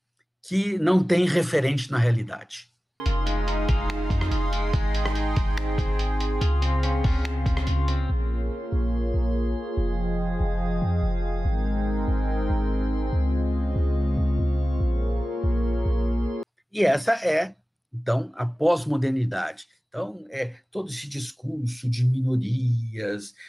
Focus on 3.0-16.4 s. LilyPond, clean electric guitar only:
\new Staff \with { instrumentName = "Clean electric guitar" } { \time 4/4 \key bes \dorian \tempo 4 = 143 f'8 aes8 ees'8 f'4. f'8 aes8 | aes2 c'2 | f'8 c'8 des'8 f'4. f'8 c'8 | r1 |
r1 | r1 | r1 | r1 | }